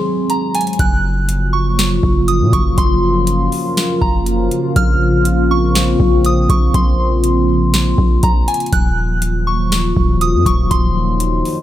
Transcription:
Already playing: analog synth pad D#3 F#3 G#3 C4 G#4, synth bell C6
0.30 synth bell A#5, closed hi-hat
0.55 synth bell G#5, closed hi-hat
0.61 closed hi-hat
0.67 closed hi-hat
0.73 closed hi-hat
0.79 808-style bass F#1, analog synth pad C#3 F3 A#3 F4, synth bell F#6, kick, closed hi-hat
1.29 closed hi-hat
1.53 synth bell C#6
1.79 snare, closed hi-hat
2.03 808-style bass F#1, kick
2.28 synth bell D#6, closed hi-hat
2.40 808-style bass A#2
2.53 808-style bass F#1, synth bell C#6, kick, closed hi-hat
2.78 808-style bass F#1, synth bell C6, kick, closed hi-hat
3.27 closed hi-hat
3.52 open hi-hat
3.77 snare, closed hi-hat
4.01 808-style bass F#1, synth bell A#5, kick
4.26 closed hi-hat
4.51 closed hi-hat
4.76 808-style bass A#1, analog synth pad C4, synth bell F6, kick, closed hi-hat
5.25 closed hi-hat
5.51 synth bell C#6
5.75 snare, closed hi-hat
6.00 808-style bass A#1, kick
6.25 synth bell D#6, closed hi-hat
6.49 808-style bass A#1, synth bell C#6, kick, closed hi-hat
6.74 808-style bass A#1, synth bell C6, kick, closed hi-hat
7.24 closed hi-hat
7.74 snare, closed hi-hat
7.98 808-style bass A#1, kick
8.23 808-style bass A#1, synth bell A#5, kick, closed hi-hat
8.48 synth bell G#5, closed hi-hat
8.54 closed hi-hat
8.60 closed hi-hat
8.66 closed hi-hat
8.73 808-style bass D#1, analog synth pad D#3 F3 F#3, synth bell F#6, kick, closed hi-hat
9.22 closed hi-hat
9.47 synth bell C#6
9.72 snare, closed hi-hat
9.97 808-style bass D#1, kick
10.21 synth bell D#6, closed hi-hat
10.34 808-style bass F#2
10.46 808-style bass D#1, synth bell C#6, kick, closed hi-hat
10.71 808-style bass D#1, analog synth pad D#4, synth bell C6, kick, closed hi-hat
11.20 closed hi-hat
11.45 open hi-hat

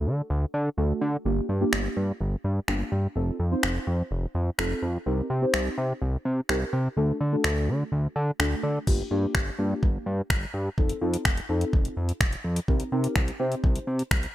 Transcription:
Already playing: synth stab A3 D4 F#4 A4
0.06 analog synth bass D3
0.30 analog synth bass D2
0.54 analog synth bass D3
0.77 analog synth bass D2, synth stab A3 D4 F#4 A4
1.01 analog synth bass D3
1.25 analog synth bass G1, synth stab A#3 D4 F4 G4
1.49 analog synth bass G2
1.61 synth stab A#3 D4 F4 G4
1.73 analog synth bass G1, finger snap
1.97 analog synth bass G2
2.21 analog synth bass G1
2.44 analog synth bass G2
2.68 analog synth bass G1, synth stab A#3 D4 F4 G4, finger snap
2.92 analog synth bass G2
3.16 analog synth bass F1, synth stab C4 D#4 F4 A4
3.40 analog synth bass F2
3.51 synth stab C4 D#4 F4 C5
3.63 analog synth bass F1, finger snap
3.87 analog synth bass F2
4.11 analog synth bass F1
4.35 analog synth bass F2
4.58 analog synth bass F1, synth stab C4 D#4 F4 A4, finger snap
4.82 analog synth bass F2
5.06 analog synth bass C2, synth stab C4 D#4 G4 A#4
5.30 analog synth bass C3
5.42 synth stab C4 D#4 G4 C5
5.54 analog synth bass C2, finger snap
5.78 analog synth bass C3
6.02 analog synth bass C2
6.25 analog synth bass C3
6.49 analog synth bass C2, synth stab C4 D#4 G4 A#4, finger snap
6.73 analog synth bass C3
6.97 analog synth bass D2, synth stab A3 D4 F#4 A4
7.21 analog synth bass D3
7.32 synth stab A3 D4 F#4 A4
7.44 analog synth bass D2, finger snap
7.68 analog synth bass D3
7.92 analog synth bass D2
8.16 analog synth bass D3
8.39 analog synth bass D2, synth stab A3 D4 F#4 A4, finger snap
8.63 analog synth bass D3
8.87 analog synth bass G1, synth stab A#3 D4 F4 G4, kick, crash
9.11 analog synth bass G2, synth stab A#3 D4 F4 G4
9.35 analog synth bass G1, finger snap, kick
9.59 analog synth bass G2, synth stab A#3 D4 F4 G4
9.83 analog synth bass G1, kick
10.06 analog synth bass G2
10.30 analog synth bass G1, finger snap, kick
10.54 analog synth bass G2
10.78 analog synth bass F1, synth stab C4 D#4 F4 A4, kick
10.89 closed hi-hat
11.01 analog synth bass F2, synth stab C4 D#4 F4 A4
11.14 closed hi-hat
11.25 analog synth bass F1, finger snap, kick
11.37 closed hi-hat
11.49 analog synth bass F2, synth stab C4 D#4 F4 A4
11.61 closed hi-hat
11.73 analog synth bass F1, kick
11.85 closed hi-hat
11.97 analog synth bass F2
12.09 closed hi-hat
12.21 analog synth bass F1, finger snap, kick
12.33 closed hi-hat
12.44 analog synth bass F2
12.56 closed hi-hat
12.68 analog synth bass C2, synth stab C4 D#4 G4 A#4, kick
12.80 closed hi-hat
12.92 analog synth bass C3, synth stab C4 D#4 G4 A#4
13.04 closed hi-hat
13.16 analog synth bass C2, finger snap, kick
13.28 closed hi-hat
13.39 analog synth bass C3, synth stab C4 D#4 G4 C5
13.52 closed hi-hat
13.64 analog synth bass C2, kick
13.76 closed hi-hat
13.87 analog synth bass C3
13.99 closed hi-hat
14.11 analog synth bass C2, finger snap, kick
14.23 closed hi-hat

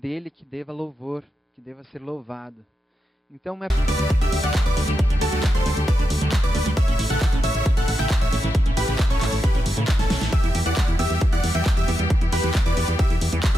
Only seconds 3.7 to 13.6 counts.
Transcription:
Already playing: string section D3 G3 A3 G4
3.77 fm bass D2, acid bass D4, closed hi-hat
3.88 fm bass D2, acid bass A3, supersaw synth B4 D5, synth pluck D6, open hi-hat
3.99 fm bass D2, closed hi-hat
4.10 acid bass D3, kick, closed hi-hat
4.21 fm bass D2, acid bass D4, supersaw synth G4 E5, synth pluck E6, closed hi-hat
4.32 fm bass D2, open hi-hat
4.44 fm bass D2, acid bass D3, supersaw synth D5 F#5, synth pluck F#6, closed hi-hat
4.55 acid bass G3, kick, clap, closed hi-hat
4.66 fm bass D2, supersaw synth B4 D5, synth pluck D6, closed hi-hat
4.77 fm bass D2, acid bass A3, open hi-hat
4.88 fm bass D2, acid bass G3, closed hi-hat
4.99 acid bass D3, kick, closed hi-hat
5.10 fm bass D2, acid bass D4, closed hi-hat
5.21 fm bass D2, supersaw synth F#4 A4, acid bass G4, synth pluck A5, open hi-hat
5.32 fm bass D2, acid bass D3, closed hi-hat
5.44 acid bass G3, kick, clap, closed hi-hat
5.55 fm bass D2, acid bass D4, supersaw synth A4 C5, synth pluck C6, closed hi-hat
5.66 fm bass D2, acid bass A3, open hi-hat
5.77 fm bass D2, closed hi-hat
5.88 acid bass D3, supersaw synth B4 D5, synth pluck D6, kick, closed hi-hat
5.99 fm bass D2, acid bass D4, closed hi-hat
6.10 fm bass D2, open hi-hat
6.21 fm bass D2, acid bass D3, closed hi-hat
6.32 acid bass G3, kick, clap, closed hi-hat
6.44 fm bass D2, supersaw synth B4 D5, synth pluck D6, closed hi-hat
6.55 fm bass D2, acid bass A3, open hi-hat
6.66 fm bass D2, acid bass G3, closed hi-hat
6.77 string section C#3 E3 E4, acid bass C#3, supersaw synth C#5 E5, synth pluck E6, kick, closed hi-hat
6.88 fm bass A1, acid bass C#4, closed hi-hat
6.99 fm bass A1, acid bass E4, open hi-hat
7.10 fm bass A1, acid bass C#3, supersaw synth A4 F#5, synth pluck F#6, closed hi-hat
7.21 acid bass E3, kick, clap, closed hi-hat
7.32 fm bass A1, acid bass C#4, closed hi-hat
7.44 fm bass A1, acid bass A3, supersaw synth C#5 E5, synth pluck E6, open hi-hat
7.55 fm bass A1, closed hi-hat
7.66 acid bass C#3, kick, closed hi-hat
7.77 fm bass A1, acid bass C#4, supersaw synth A4 F#5, synth pluck F#6, closed hi-hat
7.88 fm bass A1, open hi-hat
7.99 fm bass A1, acid bass C#3, supersaw synth E5 G5, synth pluck G6, closed hi-hat
8.10 acid bass E3, kick, clap, closed hi-hat
8.21 fm bass A1, supersaw synth C#5 E5, synth pluck E6, closed hi-hat
8.32 fm bass A1, acid bass A3, open hi-hat
8.44 fm bass A1, acid bass E3, closed hi-hat
8.55 acid bass C#3, kick, closed hi-hat
8.66 fm bass A1, acid bass C#4, closed hi-hat
8.77 fm bass A1, acid bass E4, supersaw synth G4 B4, synth pluck B5, open hi-hat
8.88 fm bass A1, acid bass C#3, closed hi-hat
8.99 kick, clap, closed hi-hat
9.10 fm bass A1, acid bass C#4, supersaw synth A4 C#5, synth pluck C#6, closed hi-hat
9.21 fm bass A1, acid bass A3, clap, open hi-hat
9.33 fm bass A1, open hi-hat
9.44 acid bass C#3, supersaw synth G4 B4, synth pluck B5, kick, closed hi-hat
9.55 fm bass A1, acid bass C#4, closed hi-hat
9.66 fm bass G1, open hi-hat
9.77 fm bass A2, acid bass C#3, closed hi-hat
9.88 acid bass E3, kick, clap, closed hi-hat
9.99 fm bass A1, supersaw synth C#4 A4, synth pluck A5, snare, closed hi-hat
10.10 fm bass B1, acid bass A3, snare, open hi-hat
10.21 fm bass A1, acid bass E3, snare, closed hi-hat
10.32 acid bass E3, string section G3 B3 G4, supersaw synth G4 E5, synth pluck E6, kick, closed hi-hat
10.44 fm bass E2, acid bass E4, closed hi-hat
10.55 fm bass E2, acid bass G4, open hi-hat
10.66 fm bass E2, acid bass E3, supersaw synth D5 F#5, synth pluck F#6, closed hi-hat
10.77 acid bass G3, kick, clap, closed hi-hat
10.88 fm bass E2, acid bass E4, closed hi-hat
10.99 fm bass E2, acid bass B3, supersaw synth G4 E5, synth pluck E6, open hi-hat
11.10 fm bass E2, closed hi-hat
11.21 acid bass E3, kick, closed hi-hat
11.32 fm bass E2, acid bass E4, supersaw synth D5 F#5, synth pluck F#6, closed hi-hat
11.44 fm bass E2, open hi-hat
11.55 fm bass E2, acid bass E3, supersaw synth E5 G5, synth pluck G6, closed hi-hat
11.66 acid bass G3, kick, clap, closed hi-hat
11.77 fm bass E2, supersaw synth G4 E5, synth pluck E6, closed hi-hat
11.88 fm bass E2, acid bass B3, open hi-hat
11.99 fm bass E2, acid bass G3, closed hi-hat
12.10 acid bass E3, kick, closed hi-hat
12.21 fm bass E2, acid bass E4, closed hi-hat
12.32 fm bass E2, supersaw synth G4 B4, acid bass G4, synth pluck B5, open hi-hat
12.44 fm bass E2, acid bass E3, closed hi-hat
12.55 acid bass G3, kick, clap, closed hi-hat
12.66 fm bass E2, acid bass E4, supersaw synth B4 D5, synth pluck D6, closed hi-hat
12.77 fm bass E2, acid bass B3, open hi-hat
12.88 fm bass E2, closed hi-hat
12.99 acid bass E3, supersaw synth G4 E5, synth pluck E6, kick, closed hi-hat
13.10 fm bass E2, acid bass E4, closed hi-hat
13.21 fm bass E2, open hi-hat
13.33 fm bass E2, acid bass E3, closed hi-hat
13.44 acid bass G3, kick, clap, closed hi-hat

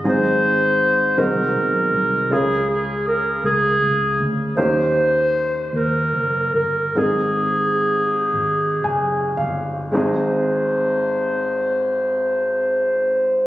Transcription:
0.04 fingered electric bass G#1, grand piano G#2 G#3 C4 D#4 G#4, clarinet C5
1.17 fingered electric bass C2, grand piano D#3 G#3 C4 D#4 F#4, clarinet A#4
1.56 fingered electric bass B1
1.94 fingered electric bass C2
2.30 fingered electric bass C#2, grand piano C#3 G#3 C#4 F4 G#4, clarinet G#4
2.70 clarinet G#4
3.07 clarinet A#4
3.44 fingered electric bass C#2, clarinet G#4
3.82 fingered electric bass C#2
4.20 fingered electric bass D2
4.57 fingered electric bass D#2, grand piano D#3 A#3 C#4 D#4 G4, clarinet C5
5.73 fingered electric bass D#2, clarinet A#4
6.13 fingered electric bass F#1
6.54 fingered electric bass G1, clarinet A#4
6.95 fingered electric bass G#1, grand piano G#2 G#3 C4 D#4 G#4, clarinet G#4
8.33 fingered electric bass G#1
8.84 fingered electric bass F#1, grand piano G#5
9.37 fingered electric bass G1, grand piano F5
9.92 grand piano G#1 G#3 C4 D#4, fingered electric bass G#1
9.97 grand piano G#4, clarinet C5

